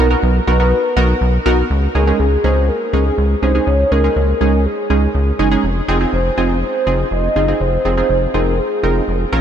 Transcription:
0.00 analog synth bass B1
0.11 analog polysynth B3 D#4 F#4 A#4
0.23 analog synth bass B1, soft synth lead B4
0.47 analog synth bass B1, analog polysynth B3 D#4 F#4 A#4
0.60 analog polysynth B3 D#4 F#4 A#4
0.97 analog synth bass B1, analog polysynth B3 D#4 F#4 A#4
1.21 analog synth bass B1
1.46 analog synth bass B1, analog polysynth B3 D#4 F#4 A#4
1.70 analog synth bass C#2
1.95 analog synth bass C#2, analog polysynth G#3 C#4 D#4 G#4, soft synth lead A#4
2.07 analog polysynth G#3 C#4 D#4 G#4
2.20 analog synth bass C#2, soft synth lead G#4
2.44 analog synth bass C#2, analog polysynth G#3 C#4 D#4 G#4, soft synth lead C5
2.69 soft synth lead A#4
2.93 analog synth bass C#2, analog polysynth G#3 C#4 D#4 G#4
3.06 soft synth lead G#4
3.18 analog synth bass C#2
3.42 analog synth bass C2, analog polysynth G#3 C#4 D#4 G#4, soft synth lead C5
3.55 analog polysynth G#3 C#4 D#4 G#4
3.67 analog synth bass C#2, soft synth lead C#5
3.92 analog synth bass C#2, analog polysynth G#3 C#4 D#4 G#4, soft synth lead A#4
4.04 analog polysynth G#3 C#4 D#4 G#4
4.16 analog synth bass C#2
4.41 analog synth bass C#2, analog polysynth G#3 C#4 D#4 G#4
4.65 soft synth lead G#4
4.90 analog synth bass C#2, analog polysynth G#3 C#4 D#4 G#4
5.15 analog synth bass C#2
5.39 analog synth bass F#1, analog polysynth G#3 C#4 D#4 G#4
5.51 analog polysynth G#3 C#4 D#4 G#4
5.64 analog synth bass F1
5.88 analog synth bass F1, analog polysynth C4 D#4 F4 G#4
6.01 analog polysynth C4 D#4 F4 G#4
6.13 analog synth bass F1, soft synth lead C5
6.38 analog synth bass F1, analog polysynth C4 D#4 F4 G#4
6.62 soft synth lead C5
6.87 analog synth bass F1, analog polysynth C4 D#4 F4 G#4
7.11 analog synth bass F1, soft synth lead D#5
7.36 analog synth bass F#1, analog polysynth C4 D#4 F4 G#4
7.48 analog polysynth C4 D#4 F4 G#4
7.61 analog synth bass F1, soft synth lead C5
7.85 analog synth bass F1, analog polysynth C4 D#4 F4 G#4
7.97 analog polysynth C4 D#4 F4 G#4, soft synth lead C5
8.10 analog synth bass F1
8.34 analog synth bass F1, analog polysynth C4 D#4 F4 G#4, soft synth lead A#4
8.59 soft synth lead G#4
8.83 analog synth bass F1, analog polysynth C4 D#4 F4 A#4
9.08 analog synth bass F1
9.33 analog synth bass A#1, analog polysynth C4 C#4 F4 A#4

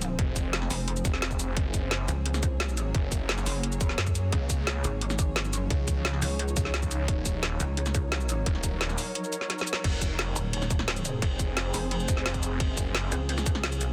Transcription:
Already playing: wobble bass D#1, synth drone F3 C4 G#4 C5
0.01 closed hi-hat, shaker
0.19 detuned saw bass F1, kick, closed hi-hat
0.36 kick, closed hi-hat, shaker
0.53 snare, closed hi-hat
0.62 snare
0.70 wobble bass F1, open hi-hat, shaker
0.88 closed hi-hat
0.96 shaker
1.05 detuned saw bass F1, kick, closed hi-hat, shaker
1.14 snare
1.22 snare, closed hi-hat
1.31 kick, shaker
1.39 closed hi-hat, shaker
1.57 detuned saw bass F#1, synth drone F#3 A#3 C#5, kick, closed hi-hat
1.74 kick, closed hi-hat, shaker
1.91 snare, closed hi-hat
2.08 wobble bass C#2, closed hi-hat, shaker
2.26 closed hi-hat
2.34 snare, shaker
2.43 kick, closed hi-hat, shaker
2.60 snare, closed hi-hat
2.69 shaker
2.77 closed hi-hat, shaker
2.95 detuned saw bass F#1, kick, closed hi-hat
3.12 kick, closed hi-hat, shaker
3.29 snare, closed hi-hat
3.38 snare, shaker
3.46 wobble bass F#1, open hi-hat, shaker
3.63 closed hi-hat
3.72 shaker
3.81 kick, closed hi-hat, shaker
3.89 snare
3.98 wobble bass F#2, snare, closed hi-hat
4.07 kick, shaker
4.15 closed hi-hat, shaker
4.32 detuned saw bass C#2, synth drone F3 D#4 C#5, kick, closed hi-hat
4.50 kick, closed hi-hat, shaker
4.67 snare, closed hi-hat
4.84 wobble bass G#1, closed hi-hat, shaker
5.01 closed hi-hat
5.10 snare, shaker
5.19 kick, closed hi-hat, shaker
5.36 snare, closed hi-hat
5.44 wobble bass G1, shaker
5.53 closed hi-hat, shaker
5.70 detuned saw bass C#2, kick, closed hi-hat
5.88 kick, closed hi-hat, shaker
6.05 snare, closed hi-hat
6.14 snare
6.22 wobble bass C#2, open hi-hat, shaker
6.39 closed hi-hat
6.48 shaker
6.57 detuned saw bass C#2, kick, closed hi-hat, shaker
6.65 snare
6.74 snare, closed hi-hat
6.83 kick, shaker
6.91 closed hi-hat, shaker
7.08 detuned saw bass D#1, synth drone F#3 A#4 C#5, kick, closed hi-hat
7.26 kick, closed hi-hat, shaker
7.43 snare, closed hi-hat
7.60 wobble bass C#2, closed hi-hat, shaker
7.77 closed hi-hat
7.86 snare, shaker
7.95 kick, closed hi-hat, shaker
8.12 snare, closed hi-hat
8.20 shaker
8.29 closed hi-hat, shaker
8.46 detuned saw bass D#1, kick, closed hi-hat
8.55 snare
8.63 kick, closed hi-hat, shaker
8.81 snare, closed hi-hat
8.89 snare, shaker
8.98 open hi-hat, shaker
9.15 closed hi-hat
9.24 shaker
9.33 closed hi-hat, shaker
9.41 snare
9.50 snare, closed hi-hat
9.58 snare, shaker
9.67 closed hi-hat, shaker
9.73 snare
9.84 detuned saw bass F1, synth drone F3 C4 G#4 C5, kick, closed hi-hat, ride bell, crash
10.02 kick, closed hi-hat, ride bell, shaker
10.19 snare, closed hi-hat, ride bell
10.36 wobble bass D#1, closed hi-hat, ride bell, shaker
10.53 closed hi-hat, ride bell
10.62 snare, shaker
10.70 kick, closed hi-hat, ride bell, shaker
10.79 snare
10.88 snare, closed hi-hat, ride bell
10.96 closed hi-hat, shaker
11.05 closed hi-hat, ride bell, shaker
11.22 detuned saw bass F1, kick, closed hi-hat, ride bell
11.39 kick, closed hi-hat, ride bell, shaker
11.57 snare, closed hi-hat, ride bell
11.74 wobble bass F1, open hi-hat, ride bell, shaker
11.91 closed hi-hat, ride bell
12.00 shaker
12.08 detuned saw bass F1, kick, closed hi-hat, ride bell, shaker
12.17 snare
12.26 snare, closed hi-hat, ride bell
12.34 kick, closed hi-hat, shaker
12.43 closed hi-hat, ride bell, shaker
12.60 detuned saw bass F#1, synth drone F#3 A#3 G#4 C#5, kick, closed hi-hat, ride bell
12.77 kick, closed hi-hat, ride bell, shaker
12.95 snare, closed hi-hat, ride bell
13.12 wobble bass C#2, closed hi-hat, ride bell, shaker
13.29 closed hi-hat, ride bell
13.38 snare, shaker
13.46 kick, closed hi-hat, ride bell, shaker
13.55 snare
13.64 snare, closed hi-hat, ride bell
13.72 wobble bass C2, closed hi-hat, shaker
13.81 closed hi-hat, ride bell, shaker

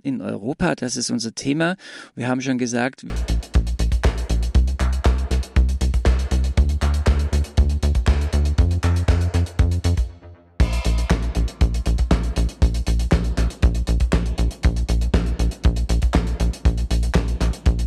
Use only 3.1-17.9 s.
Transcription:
Already playing: analog synth bass A#1
3.16 closed hi-hat
3.28 analog synth bass A#1, closed hi-hat
3.43 closed hi-hat
3.54 analog synth bass A#1, kick, closed hi-hat
3.67 closed hi-hat
3.79 analog synth bass A#1, closed hi-hat
3.92 kick, closed hi-hat
4.04 analog synth bass A#1, kick, snare, clap, closed hi-hat
4.18 closed hi-hat
4.30 analog synth bass A#1, closed hi-hat
4.43 closed hi-hat
4.55 analog synth bass C2, kick, closed hi-hat
4.68 closed hi-hat
4.80 analog synth bass C2, clap, closed hi-hat
4.93 closed hi-hat
5.05 analog synth bass C2, kick, snare, clap, closed hi-hat
5.18 closed hi-hat
5.31 analog synth bass C2, snare, closed hi-hat
5.43 closed hi-hat
5.56 analog synth bass C2, kick, closed hi-hat
5.69 closed hi-hat
5.81 analog synth bass C2, closed hi-hat
5.94 kick, closed hi-hat
6.05 analog synth bass C2, kick, snare, clap, closed hi-hat
6.19 closed hi-hat
6.31 analog synth bass C2, closed hi-hat
6.44 closed hi-hat
6.57 analog synth bass D2, kick, closed hi-hat
6.69 closed hi-hat
6.82 analog synth bass D2, clap, closed hi-hat
6.94 closed hi-hat
7.07 analog synth bass D2, kick, snare, clap, closed hi-hat
7.19 closed hi-hat
7.32 analog synth bass D2, closed hi-hat
7.44 closed hi-hat
7.57 analog synth bass D2, kick, closed hi-hat
7.69 closed hi-hat
7.83 analog synth bass D2, closed hi-hat
7.95 kick, closed hi-hat
8.07 analog synth bass D2, kick, snare, clap, closed hi-hat
8.21 closed hi-hat
8.33 analog synth bass D2, closed hi-hat
8.45 closed hi-hat
8.58 analog synth bass F2, kick, closed hi-hat
8.71 closed hi-hat
8.83 analog synth bass F2, clap, closed hi-hat
8.96 closed hi-hat
9.08 analog synth bass F2, kick, snare, clap, closed hi-hat
9.21 closed hi-hat
9.34 analog synth bass F2, snare, closed hi-hat
9.46 closed hi-hat
9.59 analog synth bass F2, kick, closed hi-hat
9.71 closed hi-hat
9.84 analog synth bass F2, closed hi-hat
9.97 kick, closed hi-hat
10.60 analog synth bass A#1, kick, closed hi-hat, crash
10.73 closed hi-hat
10.85 analog synth bass A#1, closed hi-hat
10.98 closed hi-hat
11.10 analog synth bass A#1, kick, snare, clap, closed hi-hat
11.22 closed hi-hat
11.35 analog synth bass A#1, closed hi-hat
11.48 closed hi-hat
11.61 analog synth bass A#1, kick, closed hi-hat
11.74 closed hi-hat
11.86 analog synth bass A#1, closed hi-hat
11.98 kick, closed hi-hat
12.11 analog synth bass A#1, kick, snare, clap, closed hi-hat
12.23 closed hi-hat
12.36 analog synth bass A#1, closed hi-hat
12.49 closed hi-hat
12.62 analog synth bass A#1, kick, closed hi-hat
12.74 closed hi-hat
12.87 analog synth bass A#1, closed hi-hat
12.99 closed hi-hat
13.12 analog synth bass A#1, kick, snare, clap, closed hi-hat
13.24 closed hi-hat
13.37 analog synth bass A#1, snare, clap, closed hi-hat
13.50 closed hi-hat
13.62 analog synth bass A#1, kick, closed hi-hat
13.75 closed hi-hat
13.87 analog synth bass A#1, closed hi-hat
14.00 kick, closed hi-hat
14.13 analog synth bass A#1, kick, snare, clap, closed hi-hat
14.26 closed hi-hat
14.38 analog synth bass A#1, closed hi-hat
14.51 closed hi-hat
14.63 analog synth bass A#1, kick, closed hi-hat
14.76 closed hi-hat
14.89 analog synth bass A#1, closed hi-hat
15.01 closed hi-hat
15.14 analog synth bass A#1, kick, snare, clap, closed hi-hat
15.26 closed hi-hat
15.39 analog synth bass A#1, closed hi-hat
15.51 closed hi-hat
15.64 analog synth bass A#1, kick, closed hi-hat
15.76 closed hi-hat
15.89 analog synth bass A#1, closed hi-hat
16.02 kick, closed hi-hat
16.14 analog synth bass A#1, kick, snare, clap, closed hi-hat
16.27 closed hi-hat
16.40 analog synth bass A#1, closed hi-hat
16.53 closed hi-hat
16.65 analog synth bass A#1, kick, closed hi-hat
16.78 closed hi-hat
16.91 analog synth bass A#1, closed hi-hat
17.03 closed hi-hat
17.15 analog synth bass A#1, kick, snare, clap, closed hi-hat
17.28 closed hi-hat
17.41 analog synth bass A#1, snare, clap, closed hi-hat
17.53 closed hi-hat
17.66 analog synth bass A#1, kick, closed hi-hat
17.79 closed hi-hat

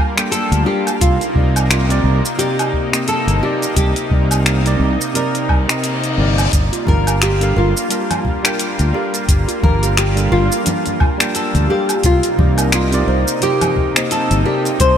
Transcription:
Already playing: tine electric piano G3 D4 A#4 F5 A5, analog synth pad G3 A#3 F4, nylon-string guitar A#4
0.16 tine electric piano G3 A#3 D4 A4 G5, finger snap, shaker
0.31 nylon-string guitar A4, closed hi-hat, shaker
0.52 fretless electric bass D2, closed hi-hat, shaker
0.65 tine electric piano G3 D4 A4 A#4 F5, nylon-string guitar G4
0.87 closed hi-hat, low woodblock, shaker
1.01 fretless electric bass C2, analog synth pad C3 A#3 D#4, nylon-string guitar F4, kick, closed hi-hat, shaker
1.21 closed hi-hat, shaker
1.34 fretless electric bass C2, tine electric piano C3 C4 D#4 A#4 D5, kick
1.56 closed hi-hat, low woodblock, shaker
1.70 nylon-string guitar F4, finger snap, closed hi-hat, shaker
1.88 tine electric piano C3 C4 D#4 A#4 D5, closed hi-hat, shaker
2.04 fretless electric bass C2
2.25 shaker
2.38 tine electric piano C3 C4 D#4 A#4 D5, nylon-string guitar G4, closed hi-hat, shaker
2.59 closed hi-hat, low woodblock, shaker
2.73 kick
2.92 tine electric piano C3 A#3 C4 D#4 D#5, finger snap, shaker
3.08 nylon-string guitar A4, closed hi-hat, shaker
3.27 fretless electric bass G1, closed hi-hat, shaker
3.42 tine electric piano C3 C4 D#4 A#4 D5, nylon-string guitar G4
3.62 closed hi-hat, shaker
3.76 fretless electric bass C2, nylon-string guitar G4, kick, closed hi-hat, shaker
3.96 closed hi-hat, shaker
4.10 fretless electric bass C2, tine electric piano C3 C4 D#4 A#4 D5, kick
4.31 closed hi-hat, low woodblock, shaker
4.46 finger snap, closed hi-hat, shaker
4.64 tine electric piano C3 C4 D#4 A#4 D5, closed hi-hat, shaker
4.80 fretless electric bass C2
5.01 shaker
5.14 tine electric piano C3 C4 D#4 A#4 D5, nylon-string guitar A#4, closed hi-hat, reverse cymbal, shaker
5.35 closed hi-hat, shaker
5.49 fretless electric bass C2, kick, low woodblock
5.68 tine electric piano C3 C4 D#4 A#4 D#5, finger snap, closed hi-hat, shaker
5.84 closed hi-hat, shaker
6.04 closed hi-hat, shaker
6.17 fretless electric bass G1, tine electric piano C3 C4 D#4 A#4 D5
6.38 closed hi-hat, low woodblock, shaker
6.53 fretless electric bass G1, analog synth pad G3 A#3 F4, kick, closed hi-hat, shaker
6.73 kalimba F4, closed hi-hat, shaker
6.86 fretless electric bass G1, tine electric piano G3 D4 A#4 F5 A5, nylon-string guitar A#4, kick, high conga
7.07 kalimba G4, closed hi-hat, low woodblock, shaker
7.22 nylon-string guitar G4, finger snap, closed hi-hat, shaker
7.40 tine electric piano G3 D4 A4 A#4 F5, closed hi-hat, shaker
7.56 fretless electric bass G1, nylon-string guitar F4, kalimba A#4
7.77 shaker
7.89 tine electric piano G3 D4 A#4 F5 A5, closed hi-hat, shaker
8.11 kalimba D5, closed hi-hat, high conga, low woodblock, shaker
8.25 kick, low conga
8.43 tine electric piano G3 D4 A#4 G5 A5, kalimba A#4, finger snap, shaker
8.59 closed hi-hat, shaker
8.79 fretless electric bass D2, closed hi-hat, shaker
8.93 tine electric piano G3 D4 A4 A#4 F5, kalimba G4
9.14 closed hi-hat, shaker
9.28 fretless electric bass G1, kick, closed hi-hat, shaker
9.48 kalimba F4, closed hi-hat, shaker
9.62 fretless electric bass G1, tine electric piano G3 D4 A#4 F5 A5, nylon-string guitar A#4, kick, high conga
9.83 kalimba G4, closed hi-hat, shaker
9.97 nylon-string guitar G4, finger snap, closed hi-hat, shaker
10.15 tine electric piano G3 D4 A4 A#4 F5, closed hi-hat, shaker
10.32 fretless electric bass G1, nylon-string guitar F4, kalimba A#4
10.52 shaker
10.64 tine electric piano G3 D4 A#4 F5 A5, closed hi-hat, high conga, shaker
10.86 kalimba D5, closed hi-hat, high conga, shaker
11.00 kick, low conga, low woodblock
11.18 tine electric piano G3 A#3 D4 G5 A5, kalimba A#4, finger snap, shaker
11.35 nylon-string guitar A4, closed hi-hat, shaker
11.54 fretless electric bass D2, closed hi-hat, high conga, shaker
11.68 tine electric piano G3 D4 A4 A#4 F5, kalimba G4, nylon-string guitar G4
11.89 closed hi-hat, low woodblock, shaker
12.03 fretless electric bass C2, analog synth pad C3 A#3 D#4, nylon-string guitar F4, kick, closed hi-hat, shaker
12.23 kalimba G4, closed hi-hat, shaker
12.37 fretless electric bass C2, tine electric piano C3 C4 D#4 A#4 D5, kick, high conga
12.58 kalimba A#4, closed hi-hat, low woodblock, shaker
12.72 nylon-string guitar F4, finger snap, closed hi-hat, shaker
12.91 tine electric piano C3 C4 D#4 A#4 D5, closed hi-hat, shaker
13.07 fretless electric bass C2, kalimba C5
13.28 shaker
13.40 tine electric piano C3 C4 D#4 A#4 D6, nylon-string guitar G4, closed hi-hat, shaker
13.61 kalimba D#5, closed hi-hat, high conga, low woodblock, shaker
13.76 kick, low conga
13.94 tine electric piano C3 A#3 C4 D#4 D#5, kalimba C5, finger snap, shaker
14.11 nylon-string guitar A4, closed hi-hat, shaker
14.31 fretless electric bass G1, closed hi-hat, shaker
14.44 tine electric piano C3 C4 D#4 A#4 D5, nylon-string guitar G4, kalimba A#4
14.65 closed hi-hat, shaker
14.80 fretless electric bass C2, nylon-string guitar C5, kick, closed hi-hat, shaker

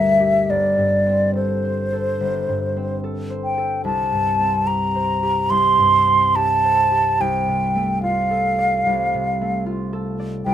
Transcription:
Already playing: harp G1 D2 G3 G4 A#4, flute E5
0.20 harp G4
0.49 harp G1, flute D5
0.78 harp G2
1.06 harp C4
1.35 harp A4, flute C5
1.64 harp C5
1.93 harp A4
2.21 harp G1
2.49 harp G2
2.77 harp C4
3.04 harp A4
3.30 harp C5
3.44 flute G5
3.58 harp A4
3.85 harp C2, flute A5
4.12 harp G2
4.40 harp C4
4.67 harp G4, flute A#5
4.95 harp C5
5.23 harp G4
5.50 harp C2, flute C6
5.78 harp G2
6.07 harp C4
6.36 harp G4, flute A5
6.64 harp C5
6.92 harp G4
7.20 harp C2, flute G5
7.48 harp C3
7.75 harp A3
8.03 harp F4, flute F5
8.31 harp A4
8.59 harp D5
8.86 harp C2
9.14 harp C3
9.41 harp A3
9.66 harp F4
9.93 harp A4
10.20 harp D5
10.46 harp C2, flute G5

